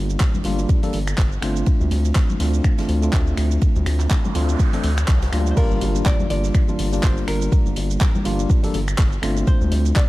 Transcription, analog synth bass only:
0.00 0.17 G1 loud
0.45 0.66 G1 medium
0.94 1.14 G1 loud
1.18 1.39 G1 medium
1.42 1.63 G1 medium
1.81 1.89 D2 loud
1.91 2.12 D2 loud
2.40 2.61 D2 medium
2.89 3.09 D2 loud
3.13 3.34 D2 medium
3.38 3.58 D2 medium
3.76 3.84 D2 loud
3.86 4.07 D2 loud
4.35 4.56 D2 medium
4.84 5.04 D2 medium
5.08 5.29 C2 medium
5.33 5.53 D2 medium
5.71 5.79 G1 loud
5.81 6.02 G1 loud
6.30 6.51 G1 medium
6.79 7.00 G1 loud
7.03 7.24 G1 medium
7.28 7.48 G1 medium
7.66 7.75 G1 loud
7.77 7.97 G1 loud
8.25 8.46 G1 medium
8.74 8.95 G1 loud
8.99 9.19 G1 medium
9.23 9.44 G1 medium
9.61 9.70 D2 loud
9.72 9.92 D2 loud

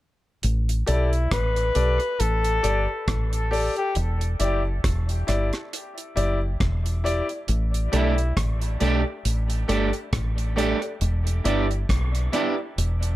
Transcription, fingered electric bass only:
0.44 0.82 A1 loud
0.88 1.26 B1 medium
1.32 1.70 A1 medium
1.76 1.97 B1 medium
2.20 2.58 A1 medium
2.64 2.86 G1 medium
3.08 3.68 A1 medium
3.96 4.34 E1 loud
4.40 4.78 F#1 medium
4.84 5.22 E1 medium
5.28 5.50 G1 medium
6.17 6.55 F#1 medium
6.61 7.20 E1 loud
7.49 7.87 A1 loud
7.93 8.31 B1 medium
8.37 8.75 A1 medium
8.81 9.03 B1 medium
9.25 9.63 A1 medium
9.69 9.91 G1 medium
10.13 10.73 A1 medium
11.01 11.39 E1 loud
11.45 11.84 G1 medium
11.89 12.28 B1 medium
12.78 13.15 E1 loud

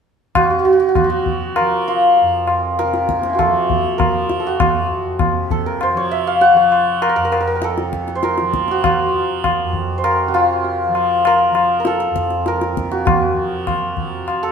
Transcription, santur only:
0.36 0.43 F#4 medium
0.43 0.50 F#4 medium
0.50 0.59 F#4 medium
0.59 0.64 F#4 medium
0.65 0.72 F#4 medium
0.73 0.79 F#4 medium
0.80 0.88 F#4 medium
0.89 0.96 F#4 medium
0.96 1.04 F#4 medium
1.04 1.09 F#4 medium
1.10 1.94 F#4 medium
1.56 2.78 A#4 medium
1.88 3.33 F4 medium
2.79 3.45 A#4 medium
3.19 3.45 A#3 soft
3.19 6.03 C4 soft
3.26 5.89 C#4 soft
3.26 6.33 E4 soft
3.33 4.53 F4 soft
3.33 4.46 F#4 soft
3.39 4.04 A4 medium
3.98 4.46 A#4 medium
4.40 5.51 A4 medium
4.47 4.61 F#4 medium
4.61 6.33 F#4 medium
5.51 5.72 A4 medium
5.66 7.02 A#4 medium
5.83 6.03 C5 medium
5.97 6.56 C#5 medium
6.11 6.33 E5 medium
6.27 6.47 F5 medium
6.41 8.55 F#5 medium
6.57 8.21 C#5 medium
7.02 7.09 A#4 medium
7.09 7.16 A#4 medium
7.16 7.24 A#4 medium
7.25 7.31 A#4 medium
7.32 7.40 A#4 medium
7.40 7.47 A#4 medium
7.47 7.55 A#4 medium
7.55 7.70 A#4 medium
7.64 8.30 A4 medium
8.15 9.97 C5 medium
8.24 10.04 A#4 medium
8.71 8.85 F#4 medium
8.85 10.28 F#4 medium
9.98 12.62 C5 medium
10.04 11.27 A#4 medium
10.28 10.40 F#4 medium
10.34 12.97 F4 medium
11.27 11.79 A#4 medium
11.80 11.93 A#4 medium
11.87 12.54 A4 medium
12.48 14.49 A#4 medium
12.91 13.05 F#4 medium
13.05 14.51 F#4 medium
14.43 14.51 A4 medium

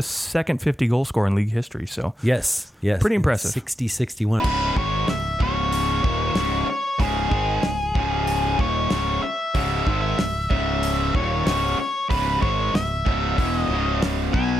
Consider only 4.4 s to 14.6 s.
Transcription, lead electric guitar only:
4.40 4.78 B4 medium
4.78 5.07 C#5 medium
5.10 5.42 E5 medium
5.42 6.68 C#5 medium
6.70 7.01 C#5 medium
7.00 8.64 G#4 medium
8.61 9.25 C#5 medium
9.22 10.00 E5 loud
10.01 10.49 E5 medium
10.50 11.16 E5 medium
11.15 11.46 C#5 medium
11.47 11.79 C#5 medium
11.80 12.09 C#5 medium
12.10 12.41 B4 medium
12.42 12.75 C#5 medium
12.75 13.56 E5 medium
13.56 13.98 D#5 medium
14.33 14.59 G#5 medium

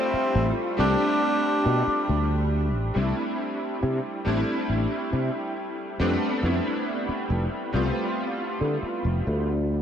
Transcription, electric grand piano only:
0.00 0.77 G3 loud
0.00 0.78 A3 medium
0.00 0.78 C4 medium
0.00 0.79 D4 medium
0.00 0.74 F4 medium
0.00 2.97 E5 loud
0.77 2.90 G3 medium
0.77 2.90 A3 medium
0.77 2.91 C4 medium
0.77 2.91 D4 medium
0.77 2.91 G4 medium
2.94 4.20 G3 medium
2.94 4.21 A3 medium
2.94 4.21 C4 medium
2.94 4.21 D4 medium
2.94 4.22 E4 medium
4.25 5.94 G3 medium
4.25 5.95 A3 medium
4.25 5.95 C4 medium
4.25 5.95 D4 medium
4.25 5.96 E4 medium
5.99 6.38 G3 medium
5.99 6.38 A3 medium
5.99 6.39 B3 medium
5.99 6.39 C4 medium
5.99 6.39 D4 loud
6.42 7.68 G3 medium
6.42 7.69 A3 medium
6.42 7.69 B3 medium
6.42 7.69 C4 medium
6.42 7.70 E4 medium
7.73 9.45 G3 medium
7.73 9.45 A3 medium
7.73 9.45 B3 medium
7.73 9.46 C4 medium
7.73 9.46 F4 medium

